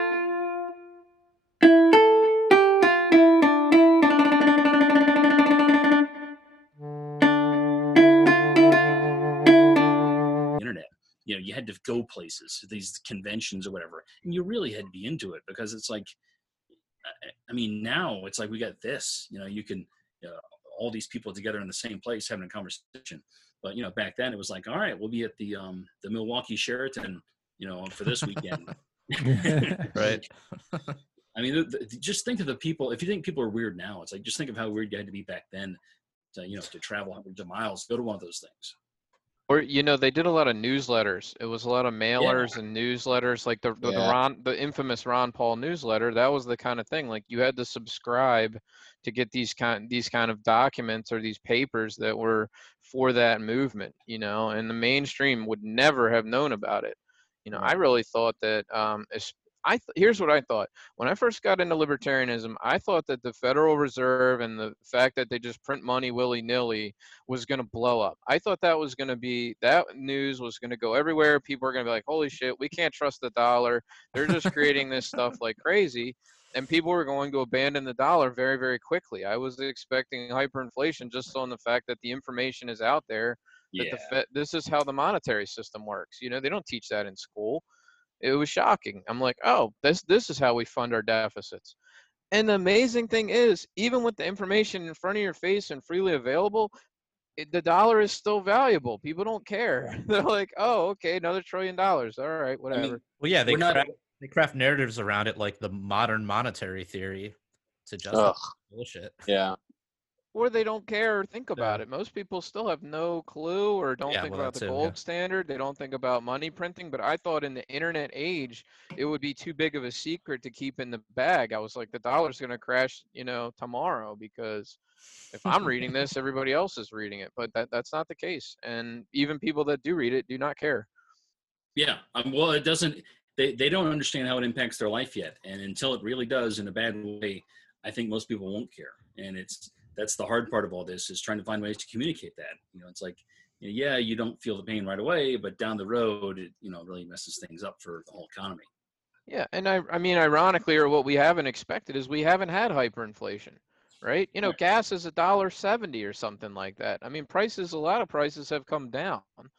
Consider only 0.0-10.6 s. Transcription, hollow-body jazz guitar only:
0, 0, Header, 1, 2, 480
1, 0, Start_track
1, 0, Tempo, 603622
1, 1043, Time_signature, 9, 3, 24, 8
1, 8418, End_track
2, 0, Start_track
2, 0, Title_t, "Hollow-body jazz guitar"
2, 0, Program_c, 0, 26
2, 0, Note_on_c, 0, 65, 78
2, 535, Note_off_c, 0, 65, 0
2, 1293, Note_on_c, 0, 64, 77
2, 1512, Note_off_c, 0, 64, 0
2, 1535, Note_on_c, 0, 69, 85
2, 1993, Note_off_c, 0, 69, 0
2, 1996, Note_on_c, 0, 67, 90
2, 2246, Note_on_c, 0, 65, 84
2, 2247, Note_off_c, 0, 67, 0
2, 2478, Note_off_c, 0, 65, 0
2, 2481, Note_on_c, 0, 64, 79
2, 2719, Note_off_c, 0, 64, 0
2, 2722, Note_on_c, 0, 62, 76
2, 2956, Note_off_c, 0, 62, 0
2, 2959, Note_on_c, 0, 64, 83
2, 3197, Note_off_c, 0, 64, 0
2, 3201, Note_on_c, 0, 62, 70
2, 3253, Note_off_c, 0, 62, 0
2, 3263, Note_on_c, 0, 62, 55
2, 3319, Note_off_c, 0, 62, 0
2, 3332, Note_on_c, 0, 62, 58
2, 3369, Note_off_c, 0, 62, 0
2, 3379, Note_on_c, 0, 62, 50
2, 3424, Note_off_c, 0, 62, 0
2, 3433, Note_on_c, 0, 62, 54
2, 3494, Note_off_c, 0, 62, 0
2, 3509, Note_on_c, 0, 62, 49
2, 3546, Note_off_c, 0, 62, 0
2, 3556, Note_on_c, 0, 62, 54
2, 3616, Note_off_c, 0, 62, 0
2, 3640, Note_on_c, 0, 62, 44
2, 3689, Note_off_c, 0, 62, 0
2, 3699, Note_on_c, 0, 62, 47
2, 3748, Note_off_c, 0, 62, 0
2, 3764, Note_on_c, 0, 62, 42
2, 3811, Note_off_c, 0, 62, 0
2, 3823, Note_on_c, 0, 62, 49
2, 3870, Note_off_c, 0, 62, 0
2, 3894, Note_on_c, 0, 62, 47
2, 3929, Note_off_c, 0, 62, 0
2, 3939, Note_on_c, 0, 62, 53
2, 3972, Note_off_c, 0, 62, 0
2, 3981, Note_on_c, 0, 62, 42
2, 4028, Note_off_c, 0, 62, 0
2, 4037, Note_on_c, 0, 62, 45
2, 4093, Note_off_c, 0, 62, 0
2, 4102, Note_on_c, 0, 62, 44
2, 4155, Note_off_c, 0, 62, 0
2, 4165, Note_on_c, 0, 62, 47
2, 4207, Note_off_c, 0, 62, 0
2, 4216, Note_on_c, 0, 62, 41
2, 4273, Note_off_c, 0, 62, 0
2, 4283, Note_on_c, 0, 62, 58
2, 4333, Note_off_c, 0, 62, 0
2, 4343, Note_on_c, 0, 62, 49
2, 4369, Note_off_c, 0, 62, 0
2, 4378, Note_on_c, 0, 62, 54
2, 4437, Note_off_c, 0, 62, 0
2, 4447, Note_on_c, 0, 62, 50
2, 4511, Note_off_c, 0, 62, 0
2, 4521, Note_on_c, 0, 62, 48
2, 4553, Note_off_c, 0, 62, 0
2, 4563, Note_on_c, 0, 62, 43
2, 4629, Note_off_c, 0, 62, 0
2, 4644, Note_on_c, 0, 62, 50
2, 4694, Note_off_c, 0, 62, 0
2, 4704, Note_on_c, 0, 62, 51
2, 4761, Note_off_c, 0, 62, 0
2, 5741, Note_on_c, 0, 62, 75
2, 6329, Note_off_c, 0, 62, 0
2, 6332, Note_on_c, 0, 64, 82
2, 6571, Note_off_c, 0, 64, 0
2, 6574, Note_on_c, 0, 65, 85
2, 6804, Note_off_c, 0, 65, 0
2, 6808, Note_on_c, 0, 64, 89
2, 6931, Note_off_c, 0, 64, 0
2, 6934, Note_on_c, 0, 65, 84
2, 7523, Note_off_c, 0, 65, 0
2, 7527, Note_on_c, 0, 64, 93
2, 7759, Note_off_c, 0, 64, 0
2, 7762, Note_on_c, 0, 62, 75
2, 8418, Note_off_c, 0, 62, 0
2, 8418, End_track
0, 0, End_of_file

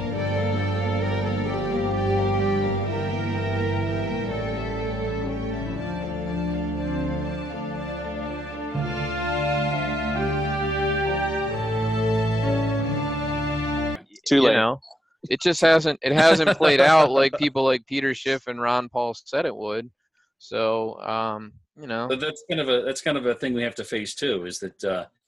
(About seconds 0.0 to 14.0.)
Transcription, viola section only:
0, 0, Header, 1, 2, 480
1, 0, Start_track
1, 0, Key_signature, -1, "minor"
1, 0, Tempo, 896861
1, 72, Time_signature, 6, 3, 24, 8
1, 1032, Tempo, 937500
1, 1992, Tempo, 988468
1, 4392, Tempo, 944882
1, 4872, Tempo, 902256
1, 7141, End_track
2, 0, Start_track
2, 0, Title_t, "Viola section"
2, 0, Program_c, 0, 48
2, 0, Note_on_c, 0, 58, 55
2, 72, Note_off_c, 0, 58, 0
2, 73, Note_on_c, 0, 55, 59
2, 183, Note_off_c, 0, 55, 0
2, 183, Note_on_c, 0, 58, 53
2, 300, Note_on_c, 0, 55, 55
2, 304, Note_off_c, 0, 58, 0
2, 421, Note_off_c, 0, 55, 0
2, 427, Note_on_c, 0, 58, 49
2, 545, Note_off_c, 0, 58, 0
2, 545, Note_on_c, 0, 55, 48
2, 656, Note_off_c, 0, 55, 0
2, 671, Note_on_c, 0, 58, 52
2, 783, Note_on_c, 0, 55, 54
2, 789, Note_off_c, 0, 58, 0
2, 905, Note_on_c, 0, 58, 49
2, 908, Note_off_c, 0, 55, 0
2, 1031, Note_off_c, 0, 58, 0
2, 1032, Note_on_c, 0, 55, 49
2, 1143, Note_off_c, 0, 55, 0
2, 1151, Note_on_c, 0, 58, 52
2, 1268, Note_on_c, 0, 55, 53
2, 1270, Note_off_c, 0, 58, 0
2, 1387, Note_on_c, 0, 58, 53
2, 1388, Note_off_c, 0, 55, 0
2, 1507, Note_off_c, 0, 58, 0
2, 1508, Note_on_c, 0, 55, 58
2, 1620, Note_off_c, 0, 55, 0
2, 1632, Note_on_c, 0, 58, 51
2, 1751, Note_off_c, 0, 58, 0
2, 1755, Note_on_c, 0, 55, 53
2, 1873, Note_off_c, 0, 55, 0
2, 1877, Note_on_c, 0, 58, 49
2, 1993, Note_on_c, 0, 55, 43
2, 1996, Note_off_c, 0, 58, 0
2, 2102, Note_off_c, 0, 55, 0
2, 2111, Note_on_c, 0, 58, 44
2, 2228, Note_off_c, 0, 58, 0
2, 2232, Note_on_c, 0, 57, 48
2, 2340, Note_off_c, 0, 57, 0
2, 2355, Note_on_c, 0, 55, 42
2, 2469, Note_off_c, 0, 55, 0
2, 2475, Note_on_c, 0, 57, 43
2, 2589, Note_off_c, 0, 57, 0
2, 2592, Note_on_c, 0, 55, 43
2, 2707, Note_off_c, 0, 55, 0
2, 2708, Note_on_c, 0, 57, 43
2, 2817, Note_off_c, 0, 57, 0
2, 2830, Note_on_c, 0, 55, 40
2, 2949, Note_off_c, 0, 55, 0
2, 2956, Note_on_c, 0, 53, 44
2, 3064, Note_off_c, 0, 53, 0
2, 3077, Note_on_c, 0, 57, 39
2, 3194, Note_off_c, 0, 57, 0
2, 3197, Note_on_c, 0, 53, 40
2, 3314, Note_off_c, 0, 53, 0
2, 3318, Note_on_c, 0, 57, 36
2, 3433, Note_off_c, 0, 57, 0
2, 3443, Note_on_c, 0, 60, 53
2, 3445, Note_on_c, 0, 53, 38
2, 3548, Note_off_c, 0, 53, 0
2, 3565, Note_on_c, 0, 57, 35
2, 3656, Note_off_c, 0, 60, 0
2, 3674, Note_off_c, 0, 57, 0
2, 3678, Note_on_c, 0, 53, 38
2, 3679, Note_on_c, 0, 62, 61
2, 3790, Note_off_c, 0, 53, 0
2, 3795, Note_on_c, 0, 57, 34
2, 3911, Note_off_c, 0, 57, 0
2, 3915, Note_on_c, 0, 53, 35
2, 4025, Note_off_c, 0, 53, 0
2, 4041, Note_on_c, 0, 57, 39
2, 4159, Note_off_c, 0, 57, 0
2, 4163, Note_on_c, 0, 53, 34
2, 4280, Note_off_c, 0, 53, 0
2, 4289, Note_on_c, 0, 57, 46
2, 4398, Note_off_c, 0, 57, 0
2, 4399, Note_off_c, 0, 62, 0
2, 4406, Note_on_c, 0, 65, 87
2, 5112, Note_off_c, 0, 65, 0
2, 5131, Note_on_c, 0, 67, 88
2, 5849, Note_off_c, 0, 67, 0
2, 5850, Note_on_c, 0, 69, 84
2, 6315, Note_off_c, 0, 69, 0
2, 6330, Note_on_c, 0, 61, 68
2, 6564, Note_off_c, 0, 61, 0
2, 6571, Note_on_c, 0, 62, 79
2, 7141, Note_off_c, 0, 62, 0
2, 7141, End_track
0, 0, End_of_file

